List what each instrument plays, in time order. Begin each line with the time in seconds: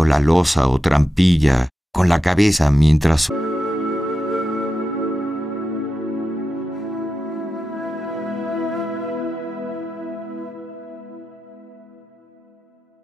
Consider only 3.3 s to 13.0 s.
Already playing: ambient pad A3 C#4 E4 F#4 C#5, shakuhachi A4
6.73 ambient pad G#3, shakuhachi E4
6.90 ambient pad B3
7.02 ambient pad E4
7.21 ambient pad B4
7.35 ambient pad E5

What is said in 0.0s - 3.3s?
la losa o trampilla con la cabeza mientras